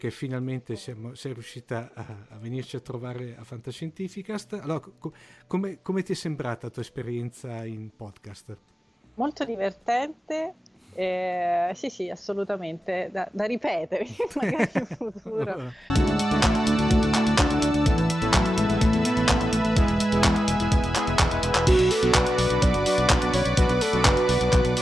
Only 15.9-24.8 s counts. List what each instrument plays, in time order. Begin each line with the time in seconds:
Already playing: analog synth pad F#5 A5 E6
15.95 fingered electric bass D2, analog polysynth D3 A3 D4 E4 F#4, soft synth lead G#3, analog synth pad D5, kick, closed hi-hat
16.07 fingered electric bass D2, closed hi-hat
16.19 closed hi-hat
16.31 fingered electric bass D2, analog polysynth D3 A3 D4 E4 F#4, closed hi-hat
16.43 fingered electric bass A1, soft synth lead A3, kick, clap, closed hi-hat
16.55 closed hi-hat
16.67 fingered electric bass D2, closed hi-hat
16.79 fingered electric bass D2, analog polysynth D3 A3 D4 E4 F#4, closed hi-hat
16.91 fingered electric bass D2, soft synth lead A3, kick, closed hi-hat
17.03 fingered electric bass D2, closed hi-hat
17.14 analog polysynth D3 A3 D4 E4 F#4, clap, closed hi-hat
17.27 fingered electric bass D2, closed hi-hat
17.38 fingered electric bass D2, soft synth lead D4, kick, clap, closed hi-hat
17.50 fingered electric bass D2, analog polysynth D3 A3 D4 E4 F#4, closed hi-hat
17.62 fingered electric bass D2, closed hi-hat
17.74 fingered electric bass D2, closed hi-hat
17.86 fingered electric bass A1, analog polysynth A2 A3 B3 E4 A4, soft synth lead E3, analog synth pad B4 E5, kick, closed hi-hat
17.98 fingered electric bass A1, closed hi-hat
18.10 closed hi-hat
18.22 fingered electric bass A1, analog polysynth A2 A3 B3 E4 A4, closed hi-hat
18.34 fingered electric bass A1, soft synth lead F#3, kick, clap, closed hi-hat
18.46 closed hi-hat
18.58 fingered electric bass A1, soft synth lead G#3, closed hi-hat
18.69 fingered electric bass A1, analog polysynth A2 A3 B3 E4 A4, closed hi-hat
18.81 fingered electric bass A1, soft synth lead A3, kick, closed hi-hat
18.93 fingered electric bass E2, closed hi-hat
19.05 analog polysynth A2 A3 B3 E4 A4, soft synth lead B3, closed hi-hat
19.17 fingered electric bass A1, closed hi-hat
19.29 fingered electric bass A1, kick, clap, closed hi-hat
19.41 fingered electric bass A1, analog polysynth A2 A3 B3 E4 A4, closed hi-hat
19.53 fingered electric bass A1, soft synth lead A3, closed hi-hat
19.65 fingered electric bass A1, closed hi-hat
19.76 fingered electric bass E1, analog polysynth G#3 B3 E4 G#4, soft synth lead G#3, analog synth pad G#5, kick, closed hi-hat
19.88 fingered electric bass E1, closed hi-hat
20.00 closed hi-hat
20.12 fingered electric bass E1, analog polysynth G#3 B3 E4 G#4, closed hi-hat
20.24 fingered electric bass E2, kick, clap, closed hi-hat
20.36 closed hi-hat
20.48 fingered electric bass E1, closed hi-hat
20.60 fingered electric bass E1, analog polysynth G#3 B3 E4 G#4, closed hi-hat
20.72 fingered electric bass E1, kick, closed hi-hat
20.84 fingered electric bass E1, closed hi-hat
20.96 analog polysynth G#3 B3 E4 G#4, clap, closed hi-hat
21.07 fingered electric bass E1, closed hi-hat
21.19 fingered electric bass E1, kick, clap, closed hi-hat
21.31 fingered electric bass E1, analog polysynth G#3 B3 E4 B4, closed hi-hat
21.43 fingered electric bass E1, closed hi-hat
21.55 fingered electric bass E1, clap, closed hi-hat
21.67 fingered electric bass B1, analog polysynth B2 F#3 B3 D4 F#4, soft synth lead F#4, analog synth pad B4 D5 F#5 D6, kick, closed hi-hat, crash
21.79 fingered electric bass B1, closed hi-hat
21.91 soft synth lead A4, open hi-hat
22.03 fingered electric bass B1, analog polysynth B2 F#3 B3 D4 F#4, closed hi-hat
22.14 fingered electric bass B1, soft synth lead B4, kick, clap, closed hi-hat
22.26 closed hi-hat
22.38 fingered electric bass B1, open hi-hat
22.50 fingered electric bass B1, analog polysynth B2 F#3 B3 D4 F#4, closed hi-hat
22.62 fingered electric bass B1, soft synth lead D5, kick, closed hi-hat
22.74 fingered electric bass F#1, closed hi-hat
22.86 analog polysynth B2 F#3 B3 D4 F#4, open hi-hat
22.98 fingered electric bass B1, closed hi-hat
23.10 fingered electric bass B1, kick, clap, closed hi-hat
23.22 fingered electric bass B1, analog polysynth B2 F#3 B3 D4 F#4, closed hi-hat
23.34 fingered electric bass B1, soft synth lead C#5, open hi-hat
23.45 fingered electric bass B1, closed hi-hat
23.57 fingered electric bass B1, analog polysynth B2 F#3 B3 D4 F#4, soft synth lead B4, kick, closed hi-hat
23.69 fingered electric bass B1, closed hi-hat
23.81 soft synth lead A4, open hi-hat
23.93 fingered electric bass B1, analog polysynth B2 F#3 B3 D4 F#4, closed hi-hat
24.05 fingered electric bass F#1, soft synth lead B4, kick, clap, closed hi-hat
24.17 closed hi-hat
24.29 fingered electric bass B1, open hi-hat
24.41 fingered electric bass B1, analog polysynth B2 F#3 B3 D4 F#4, closed hi-hat
24.53 fingered electric bass B1, kick, clap, closed hi-hat
24.65 fingered electric bass B1, closed hi-hat
24.77 analog polysynth B2 F#3 B3 D4 F#4, open hi-hat